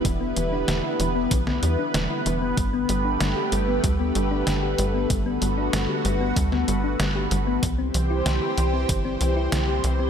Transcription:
0.00 2.53 D3 medium
0.00 2.54 G3 medium
0.00 7.59 B3 medium
0.00 2.54 E4 medium
0.00 7.59 B4 medium
0.05 0.33 E1 medium
0.05 0.15 E3 medium
0.05 kick loud
0.05 closed hi-hat medium
0.21 0.31 B3 loud
0.36 0.65 E1 medium
0.36 0.51 E3 medium
0.36 closed hi-hat medium
0.52 0.58 D4 medium
0.68 0.82 E1 medium
0.68 0.78 E3 medium
0.68 snare loud
0.68 closed hi-hat medium
0.84 0.94 E4 medium
1.00 1.28 E1 loud
1.00 1.09 E3 medium
1.00 closed hi-hat medium
1.15 1.25 B3 medium
1.31 1.59 B1 loud
1.31 1.41 E3 medium
1.31 kick loud
1.31 closed hi-hat medium
1.47 1.57 B3 medium
1.47 snare soft
1.63 1.77 E2 medium
1.63 1.78 E3 medium
1.63 closed hi-hat medium
1.79 1.85 D4 medium
1.94 2.08 E1 medium
1.94 2.04 E3 medium
1.94 snare loud
1.94 closed hi-hat medium
2.10 2.20 E4 medium
2.26 2.54 E1 medium
2.26 2.36 E3 medium
2.26 closed hi-hat medium
2.42 2.52 B3 medium
2.57 2.86 G1 medium
2.57 7.59 D3 medium
2.57 2.67 G3 medium
2.57 7.59 A3 medium
2.57 5.08 G4 medium
2.57 kick loud
2.57 closed hi-hat medium
2.73 2.83 B3 loud
2.89 3.17 G1 medium
2.89 3.04 G3 medium
2.89 closed hi-hat medium
3.05 3.11 D4 medium
3.21 3.35 G1 medium
3.21 3.31 G3 medium
3.21 snare loud
3.21 closed hi-hat medium
3.36 3.46 G4 medium
3.52 3.80 G1 loud
3.52 3.62 G3 medium
3.52 closed hi-hat medium
3.68 3.78 B3 medium
3.84 4.12 D2 medium
3.84 3.94 G3 medium
3.84 kick loud
3.84 closed hi-hat medium
4.00 4.09 B3 medium
4.15 4.44 G1 medium
4.15 4.30 G3 medium
4.15 closed hi-hat medium
4.31 4.37 D4 medium
4.47 4.75 G1 medium
4.47 4.57 G3 medium
4.47 snare loud
4.47 closed hi-hat medium
4.63 4.73 G4 medium
4.78 5.07 G1 loud
4.78 4.88 G3 medium
4.78 closed hi-hat medium
4.94 5.04 B3 medium
5.10 5.38 G1 medium
5.10 5.20 G3 medium
5.10 7.60 F#4 medium
5.10 kick loud
5.10 closed hi-hat medium
5.26 5.36 B3 loud
5.42 5.70 G1 medium
5.42 5.57 G3 medium
5.42 closed hi-hat medium
5.58 5.63 D4 medium
5.73 5.87 G1 medium
5.73 5.83 G3 medium
5.73 snare loud
5.73 closed hi-hat medium
5.89 5.99 G4 medium
6.05 6.33 G1 loud
6.05 6.15 G3 medium
6.05 closed hi-hat medium
6.21 6.30 B3 medium
6.36 6.65 D2 loud
6.36 6.46 G3 medium
6.36 kick loud
6.36 closed hi-hat medium
6.52 6.62 B3 loud
6.52 snare soft
6.68 6.96 G1 medium
6.68 6.83 G3 medium
6.68 closed hi-hat medium
6.84 6.90 D4 medium
7.00 7.28 G1 medium
7.00 7.09 G3 medium
7.00 snare loud
7.00 closed hi-hat medium
7.16 7.25 G4 medium
7.31 7.59 G1 loud
7.31 7.41 G3 medium
7.31 closed hi-hat medium
7.47 7.57 B3 medium
7.63 7.91 C2 loud
7.63 7.73 E3 medium
7.63 10.09 E3 medium
7.63 10.09 G3 medium
7.63 10.09 C4 medium
7.63 10.09 G4 medium
7.63 10.09 C5 medium
7.63 kick loud
7.63 closed hi-hat medium
7.79 7.88 C4 loud
7.94 8.22 C2 medium
7.94 8.09 E3 medium
7.94 closed hi-hat medium
8.10 8.16 E4 medium
8.26 8.40 C2 loud
8.26 8.36 E3 medium
8.26 snare loud
8.26 closed hi-hat medium
8.42 8.52 G4 medium
8.58 8.86 C2 loud
8.58 8.67 E3 medium
8.58 closed hi-hat medium
8.73 8.83 C4 medium
8.89 9.17 G1 loud
8.89 8.99 E3 medium
8.89 kick loud
8.89 closed hi-hat medium
9.05 9.15 C4 loud
9.21 9.49 C2 medium
9.21 9.35 E3 medium
9.21 closed hi-hat medium
9.37 9.42 E4 medium
9.52 9.80 C2 medium
9.52 9.62 E3 medium
9.52 snare loud
9.52 closed hi-hat medium
9.68 9.78 G4 medium
9.84 10.09 C2 loud
9.84 9.94 E3 medium
9.84 closed hi-hat medium
10.00 10.09 C4 medium

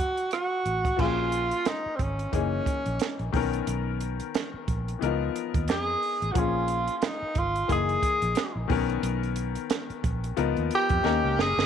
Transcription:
0.00 0.93 D#3 medium
0.00 0.94 F#3 soft
0.00 0.95 C#4 soft
0.00 0.33 F#4 medium
0.00 0.95 F5 medium
0.17 closed hi-hat soft
0.31 1.02 F#4 medium
0.31 cross-stick medium
0.31 closed hi-hat medium
0.65 0.91 A1 medium
0.65 closed hi-hat medium
0.85 kick medium
0.85 cross-stick soft
0.85 closed hi-hat soft
0.96 1.51 A#1 medium
0.96 2.29 F3 medium
0.96 2.30 A#3 medium
0.96 2.31 C#4 medium
0.96 1.70 F4 loud
0.96 kick medium
0.96 crash medium
1.01 2.31 G#4 medium
1.32 closed hi-hat medium
1.51 closed hi-hat medium
1.65 1.98 D#4 medium
1.65 snare loud
1.65 closed hi-hat medium
1.86 muted fingered electric bass stroke soft
1.96 2.25 G#1 medium
1.96 2.04 C4 medium
1.96 kick medium
1.96 closed hi-hat medium
2.02 2.34 C#4 medium
2.19 closed hi-hat soft
2.32 2.59 F#1 loud
2.32 3.33 E3 medium
2.32 3.34 A#3 soft
2.32 3.31 C#4 medium
2.32 3.34 D#4 medium
2.32 3.34 G#4 medium
2.32 kick medium
2.32 closed hi-hat medium
2.66 kick medium
2.66 closed hi-hat medium
2.86 2.97 A#1 loud
2.86 closed hi-hat soft
2.99 snare medium
2.99 closed hi-hat medium
3.19 3.30 A#1 medium
3.19 closed hi-hat soft
3.32 3.60 B1 medium
3.32 4.97 D#3 medium
3.32 4.98 B3 medium
3.32 4.99 C#4 medium
3.32 5.00 A#4 medium
3.32 kick medium
3.32 open hi-hat medium
3.53 closed hi-hat soft
3.67 4.19 B1 medium
3.67 closed hi-hat medium
4.00 closed hi-hat medium
4.20 closed hi-hat medium
4.34 snare loud
4.34 closed hi-hat medium
4.54 muted fingered electric bass stroke soft
4.68 4.94 A#1 medium
4.68 kick medium
4.68 closed hi-hat medium
4.88 closed hi-hat soft
4.99 5.28 C#2 medium
4.99 5.08 E3 soft
4.99 6.33 B3 medium
4.99 6.33 D#4 medium
4.99 closed hi-hat medium
5.03 6.32 F3 medium
5.03 6.34 A#4 medium
5.36 closed hi-hat medium
5.54 5.69 D#2 medium
5.54 kick medium
5.54 closed hi-hat soft
5.68 5.95 F2 loud
5.68 6.33 G#4 medium
5.68 snare medium
5.68 closed hi-hat medium
6.03 open hi-hat medium
6.22 6.33 A1 medium
6.22 closed hi-hat soft
6.32 6.88 A#1 loud
6.32 7.66 F3 medium
6.32 7.67 A#3 medium
6.32 6.41 F#4 medium
6.32 kick loud
6.32 closed hi-hat medium
6.36 7.67 C#4 medium
6.36 6.98 F4 medium
6.36 7.68 G#4 medium
6.68 closed hi-hat medium
6.87 closed hi-hat medium
6.98 7.07 F4 medium
6.98 closed hi-hat medium
7.03 7.40 D#4 medium
7.03 snare loud
7.22 muted fingered electric bass stroke soft
7.35 7.62 G#1 medium
7.35 7.71 F4 medium
7.35 kick medium
7.35 closed hi-hat medium
7.56 closed hi-hat soft
7.68 7.96 F#1 loud
7.68 8.70 E3 medium
7.68 8.70 A#3 medium
7.68 8.70 D#4 soft
7.68 8.71 G#4 medium
7.68 kick medium
7.68 closed hi-hat medium
7.72 8.68 G#4 loud
7.89 closed hi-hat soft
8.03 kick medium
8.03 closed hi-hat medium
8.22 8.33 A#1 medium
8.22 closed hi-hat soft
8.35 snare medium
8.35 closed hi-hat medium
8.56 8.67 A#1 medium
8.68 8.96 B1 loud
8.68 10.33 D#3 medium
8.68 10.34 B3 medium
8.68 10.35 C#4 medium
8.68 10.35 A#4 medium
8.68 kick medium
8.68 open hi-hat soft
8.89 closed hi-hat soft
9.03 9.56 B1 loud
9.03 closed hi-hat medium
9.23 closed hi-hat soft
9.36 closed hi-hat medium
9.55 closed hi-hat medium
9.70 snare loud
9.70 closed hi-hat medium
9.90 muted fingered electric bass stroke soft
9.90 closed hi-hat soft
10.04 10.30 A#1 medium
10.04 kick medium
10.04 closed hi-hat medium
10.24 closed hi-hat soft
10.36 10.53 C#2 medium
10.36 11.04 F3 medium
10.36 11.05 B3 medium
10.36 11.03 D#4 medium
10.36 11.03 A#4 medium
10.36 closed hi-hat medium
10.57 10.68 D#2 medium
10.57 closed hi-hat soft
10.71 closed hi-hat medium
10.75 11.43 G4 loud
10.89 11.02 F2 medium
10.89 kick medium
10.89 closed hi-hat soft
11.03 11.20 D#2 medium
11.03 11.65 A#3 medium
11.03 11.65 C#4 medium
11.03 11.65 D#4 medium
11.03 11.65 A#4 medium
11.03 snare soft
11.24 11.35 C#2 medium
11.38 11.53 F#1 medium
11.38 11.65 G#4 loud
11.38 snare medium
11.58 11.65 G1 medium
11.58 snare medium

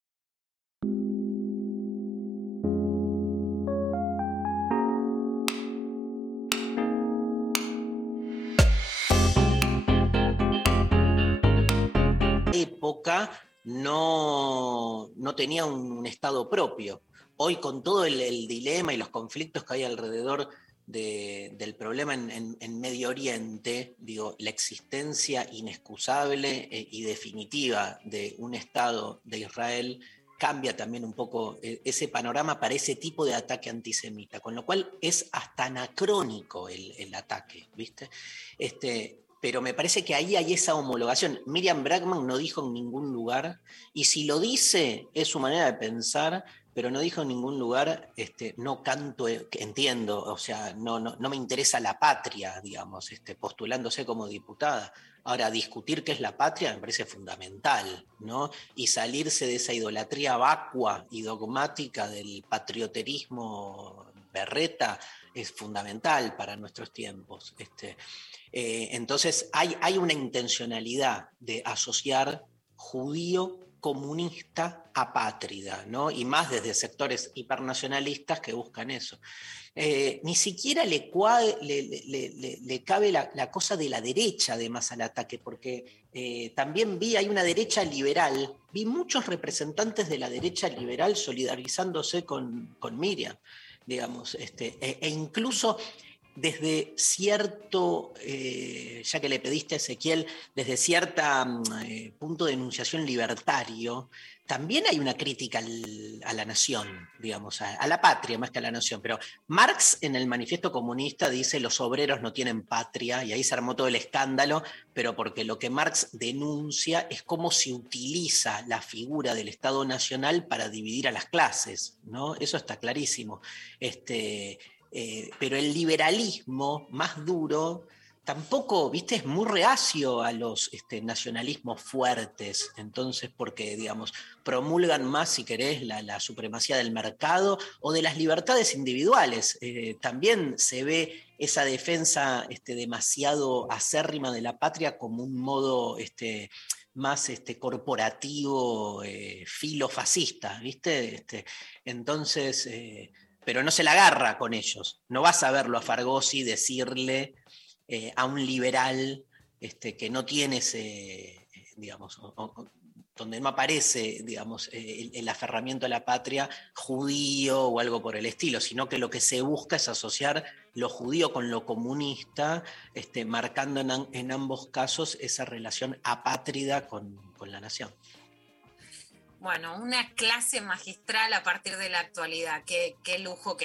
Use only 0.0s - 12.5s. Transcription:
0.83 2.60 G#3 medium
0.83 2.60 C4 medium
0.83 2.60 F4 medium
0.83 2.61 G4 medium
2.63 4.67 F2 medium
2.63 4.67 G#3 medium
2.63 4.67 C#4 medium
2.63 4.67 F4 medium
2.63 4.67 G#4 medium
3.67 3.91 C#5 medium
3.93 4.17 F5 medium
4.19 4.43 G5 medium
4.45 4.69 G#5 medium
4.70 6.48 A#3 medium
4.70 6.48 C#4 medium
4.70 6.48 F#4 medium
4.70 6.49 G#4 medium
4.70 4.95 A#5 medium
5.48 finger snap loud
6.52 6.76 A#3 medium
6.52 6.78 C#4 soft
6.52 6.78 F#4 soft
6.52 6.77 G#4 medium
6.52 finger snap loud
6.77 8.55 A#3 medium
6.77 8.55 C4 medium
6.77 8.55 D#4 medium
6.77 8.55 G#4 medium
7.55 finger snap loud
8.07 reverse cymbal medium
8.59 kick loud
8.59 snare medium
9.10 9.32 F1 loud
9.10 9.26 G#3 loud
9.10 9.26 C4 medium
9.10 9.26 F4 medium
9.10 9.26 G4 loud
9.10 9.28 G#4 medium
9.10 9.28 C5 medium
9.10 9.28 G5 medium
9.10 crash medium
9.36 9.79 C2 loud
9.36 9.51 G#3 medium
9.36 9.52 C4 medium
9.36 9.52 F4 medium
9.36 9.52 G4 medium
9.36 9.49 G#4 medium
9.36 9.48 C5 medium
9.36 9.48 G5 medium
9.49 9.63 G#4 medium
9.49 9.63 C5 medium
9.49 9.63 G5 medium
9.62 9.77 G#3 medium
9.62 9.77 C4 medium
9.62 9.77 F4 medium
9.62 9.78 G4 medium
9.62 finger snap loud
9.75 muted clean electric guitar stroke soft
9.88 10.52 F1 medium
9.88 10.03 G#3 medium
9.88 10.03 C4 medium
9.88 10.03 F4 medium
9.88 10.03 G4 medium
9.88 10.05 G#4 medium
9.88 10.01 C5 medium
9.88 10.00 G5 medium
10.01 muted clean electric guitar stroke soft
10.14 10.29 G#3 medium
10.14 10.29 C4 medium
10.14 10.29 F4 medium
10.14 10.31 G#4 medium
10.14 10.29 A#4 medium
10.14 10.27 C5 medium
10.14 10.26 G5 medium
10.27 muted clean electric guitar stroke soft
10.39 10.55 G#3 medium
10.39 10.55 C4 medium
10.39 10.55 F4 medium
10.39 10.55 G4 medium
10.39 muted clean electric guitar stroke soft
10.52 10.64 G#4 soft
10.52 10.65 C5 medium
10.52 10.65 G5 medium
10.65 10.87 F1 loud
10.65 10.81 G#3 loud
10.65 10.81 C4 loud
10.65 10.81 F4 loud
10.65 10.81 G4 loud
10.65 finger snap loud
10.65 muted clean electric guitar stroke soft
10.78 muted clean electric guitar stroke soft
10.91 11.34 F1 loud
10.91 11.33 G#3 medium
10.91 11.33 C#4 medium
10.91 11.04 F4 medium
10.91 11.33 F4 medium
10.91 11.33 G#4 medium
10.91 11.04 G#4 medium
10.91 11.03 C#5 medium
11.04 11.16 F4 medium
11.04 11.17 G#4 medium
11.04 11.17 C#5 medium
11.17 11.35 F4 medium
11.17 11.35 G#4 medium
11.17 11.35 C#5 loud
11.43 11.86 G#1 loud
11.43 11.58 G#3 medium
11.43 11.58 C#4 medium
11.43 11.56 F4 medium
11.43 11.59 F4 medium
11.43 11.56 G#4 medium
11.43 11.59 A#4 medium
11.43 11.55 C#5 medium
11.56 11.70 F4 medium
11.56 11.70 G#4 medium
11.56 11.70 C#5 medium
11.69 11.84 G#3 medium
11.69 11.84 C#4 medium
11.69 11.84 F4 medium
11.69 11.85 A#4 medium
11.69 finger snap loud
11.82 muted clean electric guitar stroke soft
11.95 12.52 F1 medium
11.95 12.10 G#3 medium
11.95 12.10 C#4 medium
11.95 12.12 F4 medium
11.95 12.10 F4 medium
11.95 12.10 G#4 medium
11.95 12.07 G#4 medium
11.95 12.06 C#5 medium
12.08 muted clean electric guitar stroke soft
12.20 12.36 G#3 medium
12.20 12.36 C#4 medium
12.20 12.38 F4 medium
12.20 12.36 F4 medium
12.20 12.36 G4 medium
12.20 12.34 G#4 medium
12.20 12.33 C#5 medium
12.34 muted clean electric guitar stroke soft
12.46 12.52 G#3 medium
12.46 12.52 C#4 medium
12.46 12.52 F4 medium
12.46 12.52 G#4 medium
12.46 muted clean electric guitar stroke soft

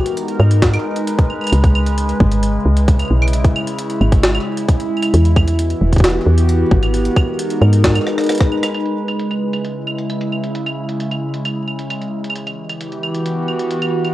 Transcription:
0.00 5.13 G#3 medium
0.00 0.44 B3 medium
0.00 1.53 D#4 medium
0.00 0.44 F#4 medium
0.00 1.53 A#4 medium
0.06 closed hi-hat medium
0.17 closed hi-hat medium
0.28 2.56 B4 medium
0.28 closed hi-hat soft
0.40 0.78 G#2 loud
0.40 claves soft
0.51 closed hi-hat soft
0.62 kick loud
0.62 snare loud
0.62 closed hi-hat medium
0.74 closed hi-hat soft
0.74 claves medium
0.96 closed hi-hat soft
1.07 closed hi-hat medium
1.19 kick loud
1.19 closed hi-hat soft
1.30 claves soft
1.41 claves soft
1.44 closed hi-hat medium
1.44 claves soft
1.47 claves soft
1.50 2.13 C#2 loud
1.50 5.14 C#3 medium
1.50 closed hi-hat medium
1.50 claves medium
1.64 kick loud
1.64 closed hi-hat soft
1.75 claves medium
1.87 closed hi-hat soft
1.98 closed hi-hat medium
2.09 closed hi-hat soft
2.20 2.59 G#1 loud
2.20 kick loud
2.32 closed hi-hat medium
2.43 closed hi-hat medium
2.61 5.86 E4 medium
2.65 3.04 C#2 medium
2.77 closed hi-hat medium
2.88 kick loud
2.88 closed hi-hat medium
2.99 closed hi-hat soft
2.99 claves soft
3.02 claves soft
3.05 claves soft
3.08 3.49 B1 medium
3.08 claves soft
3.22 claves medium
3.28 closed hi-hat soft
3.33 closed hi-hat medium
3.44 kick loud
3.44 closed hi-hat soft
3.56 claves medium
3.67 closed hi-hat soft
3.78 closed hi-hat medium
3.90 closed hi-hat soft
4.01 4.39 G#1 loud
4.01 claves soft
4.12 kick loud
4.12 closed hi-hat soft
4.23 snare loud
4.23 closed hi-hat medium
4.35 claves medium
4.57 closed hi-hat soft
4.68 kick loud
4.68 closed hi-hat medium
4.80 closed hi-hat soft
4.97 claves soft
5.02 closed hi-hat soft
5.02 claves medium
5.14 5.74 E2 loud
5.14 6.94 E3 medium
5.14 closed hi-hat medium
5.25 closed hi-hat soft
5.36 kick loud
5.36 claves medium
5.41 7.66 B3 medium
5.41 7.66 F#4 medium
5.47 closed hi-hat soft
5.59 closed hi-hat medium
5.70 closed hi-hat soft
5.81 6.20 E1 loud
5.87 6.94 G4 medium
5.92 kick soft
5.92 closed hi-hat soft
5.96 kick medium
5.96 closed hi-hat soft
6.00 kick medium
6.00 snare loud
6.00 closed hi-hat medium
6.10 closed hi-hat soft
6.26 6.65 E2 medium
6.38 closed hi-hat medium
6.49 closed hi-hat medium
6.71 7.10 G#1 medium
6.71 kick loud
6.83 closed hi-hat medium
6.83 claves medium
6.94 12.35 G#3 medium
6.94 closed hi-hat medium
7.04 8.74 A#4 medium
7.04 closed hi-hat soft
7.17 kick loud
7.17 claves medium
7.29 8.74 D#4 medium
7.39 closed hi-hat medium
7.50 closed hi-hat soft
7.62 8.00 G#2 loud
7.62 claves soft
7.73 10.19 B4 medium
7.73 closed hi-hat medium
7.84 kick loud
7.84 snare loud
7.84 closed hi-hat medium
7.96 closed hi-hat soft
7.96 claves medium
8.07 cross-stick medium
8.18 cross-stick medium
8.18 closed hi-hat soft
8.21 closed hi-hat soft
8.24 closed hi-hat soft
8.27 cross-stick medium
8.27 closed hi-hat soft
8.29 closed hi-hat medium
8.32 closed hi-hat soft
8.35 closed hi-hat soft
8.38 kick loud
8.38 cross-stick medium
8.38 closed hi-hat soft
8.52 claves soft
8.63 cross-stick medium
8.63 closed hi-hat medium
8.63 claves medium
8.74 12.35 C#3 medium
8.74 closed hi-hat medium
8.74 claves medium
8.86 closed hi-hat soft
9.07 13.08 E4 medium
9.07 closed hi-hat soft
9.07 claves medium
9.20 closed hi-hat medium
9.31 closed hi-hat soft
9.31 claves soft
9.53 closed hi-hat soft
9.53 claves soft
9.65 closed hi-hat medium
9.87 claves medium
9.99 closed hi-hat medium
10.10 closed hi-hat medium
10.10 claves soft
10.21 closed hi-hat soft
10.32 claves soft
10.44 closed hi-hat medium
10.55 closed hi-hat medium
10.66 closed hi-hat soft
10.66 claves medium
10.89 closed hi-hat soft
11.00 closed hi-hat medium
11.11 closed hi-hat soft
11.11 claves soft
11.34 closed hi-hat soft
11.45 closed hi-hat medium
11.45 claves medium
11.68 claves soft
11.79 closed hi-hat medium
11.90 closed hi-hat medium
11.90 claves soft
12.02 closed hi-hat soft
12.24 closed hi-hat medium
12.30 claves medium
12.35 14.14 E3 medium
12.35 closed hi-hat medium
12.47 closed hi-hat soft
12.47 claves soft
12.52 14.14 G4 medium
12.69 closed hi-hat soft
12.69 claves soft
12.80 14.14 B3 medium
12.80 closed hi-hat medium
12.92 14.14 F#4 medium
12.92 closed hi-hat soft
13.03 claves medium
13.14 closed hi-hat soft
13.26 closed hi-hat medium
13.48 claves soft
13.59 closed hi-hat medium
13.71 closed hi-hat medium
13.82 closed hi-hat soft
13.82 claves medium
14.05 closed hi-hat medium
14.05 claves soft

